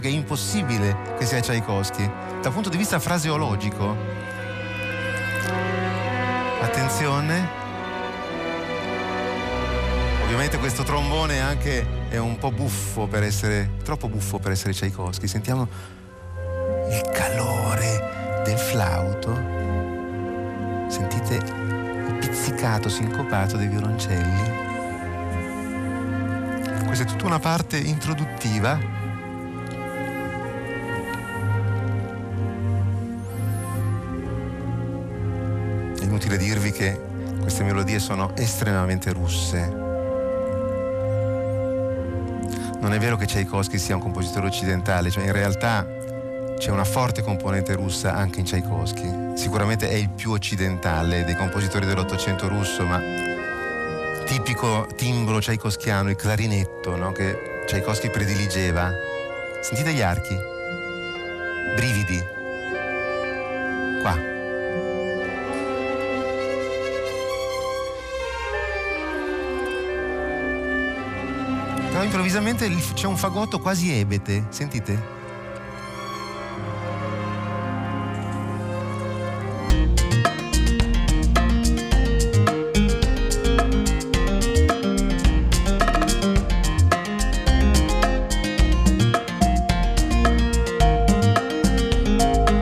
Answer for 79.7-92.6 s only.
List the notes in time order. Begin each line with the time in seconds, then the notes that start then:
Already playing: D#3 F4 C5
79.70 A#1 D#3, shaker
79.91 A#3
79.97 F3, shaker
80.11 A#2 A#3, shaker
80.25 D#4, snare, shaker
80.39 F4
80.53 A#1 D#4, shaker
80.66 A#3 A#4, shaker
80.80 F1, kick, shaker
80.94 F3
81.08 D#3, kick, shaker
81.22 A#1, shaker
81.36 F3, snare, shaker
81.49 A#3
81.63 A#1 D#4, shaker
81.77 F4, shaker
81.91 G#1 C4, kick, shaker
82.05 A#3
82.19 C4, shaker
82.28 G#4
82.33 G#2 G#3, shaker
82.47 D#3, snare, shaker
82.75 G#1 G#3, shaker
82.88 A#3, shaker
83.02 D#1 C4, kick, shaker
83.16 D#4
83.30 C4, shaker
83.44 G#1 A#3, shaker
83.59 snare, shaker
83.72 G#3
83.86 G#1 D#3, shaker
84.00 shaker
84.14 D#1 F3, kick, shaker
84.27 G3
84.41 A#3, shaker
84.55 D#2 G3 D#4, shaker
84.69 A#3, snare, shaker
84.83 G3
84.97 D#1, shaker
85.10 F3 F4
85.18 shaker
85.24 A#1 D#3, kick, shaker
85.52 F3, kick, shaker
85.66 D#1 G3, shaker
85.80 A#3, snare, shaker
85.88 snare
85.94 D#4, snare
86.02 snare
86.08 D#1 A#3, shaker
86.22 G3, shaker
86.36 F1, kick, shaker
86.50 F3
86.64 D#3, shaker
86.77 F2 G#3, shaker
86.91 F3, snare, shaker
86.98 C5
87.05 G#3
87.19 F1 C4, shaker
87.33 D#4, shaker
87.46 C2 C4, kick, shaker
87.61 G#3
87.74 D#3, shaker
87.89 F1 G#4, shaker
88.02 C4, snare, shaker
88.30 F1 D#4, shaker
88.44 D#4, shaker
88.58 A#1 D#4, kick, shaker
88.72 A#3 F4
88.85 D#4 A#4 G#5, low conga, shaker
88.99 A#2 A#3, shaker
89.14 snare, shaker
89.28 F3
89.41 A#1 D#3 F5, low conga, shaker
89.56 shaker
89.69 F1 F3, kick, shaker
89.83 A#3
89.97 D#4, kick, shaker
90.11 A#1 F4, shaker
90.25 D#4 G#5, snare, shaker
90.38 A#3
90.52 A#1, shaker
90.66 F3, shaker
90.80 G#1 D#3 F5, kick, shaker
90.97 C4
91.08 G#3, low conga, shaker
91.22 G#2 A#3, shaker
91.36 C4, snare, shaker
91.50 D#4 G#4
91.63 G#1 C4 G#5, low conga, shaker
91.78 A#3, shaker
91.92 D#1, kick, shaker
92.05 G#3
92.19 D#3 F5, shaker
92.33 G#1, shaker
92.47 G#3, snare, shaker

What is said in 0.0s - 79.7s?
che è impossibile che sia Tchaikovsky, dal punto di vista fraseologico. Attenzione. Ovviamente questo trombone anche è un po' buffo per essere, troppo buffo per essere Tchaikovsky. Sentiamo il calore del flauto. Sentite il pizzicato sincopato dei violoncelli. Questa è tutta una parte introduttiva. Inutile dirvi che queste melodie sono estremamente russe. Non è vero che Tchaikovsky sia un compositore occidentale, cioè in realtà c'è una forte componente russa anche in Tchaikovsky. Sicuramente è il più occidentale dei compositori dell'Ottocento russo, ma tipico timbro tchaikovskiano, il clarinetto, no? che Tchaikovsky prediligeva. Sentite gli archi, brividi, improvvisamente c'è un fagotto quasi ebete, sentite?